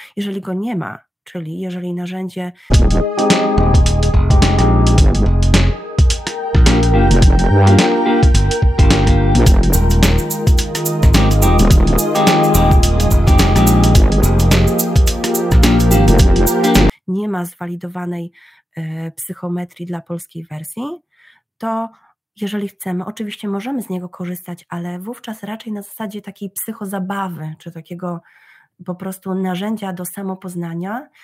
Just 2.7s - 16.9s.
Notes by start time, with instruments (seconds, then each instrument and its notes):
Already playing: wobble bass D#1, ambient pad G#4 D#5
2.74 kick, closed hi-hat
2.90 closed hi-hat
3.18 clean electric guitar G#3 C4 D#4 G4, closed hi-hat
3.30 snare, closed hi-hat
3.57 fingered electric bass D#1, clean electric guitar G#3 C4 D#4 G4
3.74 kick, closed hi-hat
3.86 closed hi-hat
4.03 closed hi-hat
4.14 fingered electric bass F1, kick
4.30 clean electric guitar G#3 C4 D#4 G4, kick, closed hi-hat
4.42 snare, closed hi-hat
4.58 fingered electric bass A#1, clean electric guitar G#3 C4 D#4 G4, cross-stick, closed hi-hat
4.87 closed hi-hat
4.98 wobble bass G1, kick, closed hi-hat
5.15 closed hi-hat
5.22 ambient pad A#4
5.26 fingered electric bass F1, ambient pad G5
5.43 closed hi-hat
5.54 snare, closed hi-hat
5.99 kick, closed hi-hat
6.10 closed hi-hat
6.27 cross-stick, closed hi-hat
6.55 fingered electric bass A#1, kick, cross-stick
6.66 clean electric guitar A#3 D4 F4 G4, snare, closed hi-hat
6.83 closed hi-hat
6.94 clean electric guitar A#3 D4 F4 G4
7.10 wobble bass F1, closed hi-hat
7.22 kick, closed hi-hat
7.39 closed hi-hat
7.50 wobble bass G2
7.66 clean electric guitar A#3 D4 F4 G4, closed hi-hat
7.79 snare, closed hi-hat
8.06 clean electric guitar A#3 D4 F4 G4
8.23 kick, closed hi-hat
8.34 fingered electric bass G1, closed hi-hat
8.51 closed hi-hat
8.62 kick
8.78 fingered electric bass G1, clean electric guitar A#3 D4 F4 G4, kick, closed hi-hat
8.91 snare, closed hi-hat
9.06 clean electric guitar A#3 D4 F4 G4, kick, cross-stick, closed hi-hat
9.35 wobble bass A#1, closed hi-hat
9.46 wobble bass F1, analog synth pad D#3 G#3 F4, kick, closed hi-hat, cabasa
9.63 ambient pad D#5, closed hi-hat
9.73 fingered electric bass D#1, cabasa
9.90 closed hi-hat, cabasa
10.03 snare, closed hi-hat, cabasa
10.18 cabasa
10.31 cabasa
10.47 kick, closed hi-hat, cabasa
10.51 ambient pad G#4
10.58 closed hi-hat, cabasa
10.75 cross-stick, closed hi-hat, cabasa
10.86 cabasa
11.03 fingered electric bass G#1, kick, cross-stick, cabasa
11.14 clean electric guitar G#3 C4 D#4 G4, snare, closed hi-hat, cabasa
11.31 closed hi-hat, cabasa
11.42 clean electric guitar G#3 C4 D#4 G4, cabasa
11.59 wobble bass D#1, closed hi-hat, cabasa
11.71 kick, closed hi-hat, cabasa
11.87 closed hi-hat
11.98 cabasa
12.15 clean electric guitar G#3 C4 D#4 G4, closed hi-hat, cabasa
12.27 snare, closed hi-hat, cabasa
12.44 cabasa
12.54 fingered electric bass D#1, clean electric guitar G#3 C4 D#4 G4, cabasa
12.71 kick, cabasa
12.83 closed hi-hat, cabasa
13.00 closed hi-hat, cabasa
13.11 fingered electric bass F1, kick, cabasa
13.27 clean electric guitar G#3 C4 D#4 G4, kick, closed hi-hat, cabasa
13.39 snare, closed hi-hat, cabasa
13.55 fingered electric bass A#1, clean electric guitar G#3 C4 D#4 G4, cross-stick, closed hi-hat, cabasa
13.67 cabasa
13.84 closed hi-hat, cabasa
13.95 wobble bass G1, analog synth pad F3 A#3 G4, ambient pad F4, kick, closed hi-hat, cabasa
14.12 closed hi-hat
14.23 fingered electric bass F1, cabasa
14.35 ambient pad A#4
14.39 closed hi-hat, cabasa
14.47 ambient pad G5
14.51 snare, closed hi-hat, cabasa
14.68 cabasa
14.79 cabasa
14.96 kick, closed hi-hat, cabasa
15.07 closed hi-hat, cabasa
15.24 cross-stick, closed hi-hat, cabasa
15.35 cabasa
15.51 fingered electric bass A#1, kick, cross-stick, cabasa
15.63 clean electric guitar A#3 D4 F4 G4, snare, closed hi-hat, cabasa
15.80 closed hi-hat, cabasa
15.91 clean electric guitar A#3 D4 F4 G4, cabasa
16.08 wobble bass F1, closed hi-hat, cabasa
16.19 kick, closed hi-hat, cabasa
16.36 closed hi-hat
16.47 cabasa
16.64 clean electric guitar A#3 D4 F4 G4, closed hi-hat, cabasa
16.75 wobble bass G1, snare, closed hi-hat, cabasa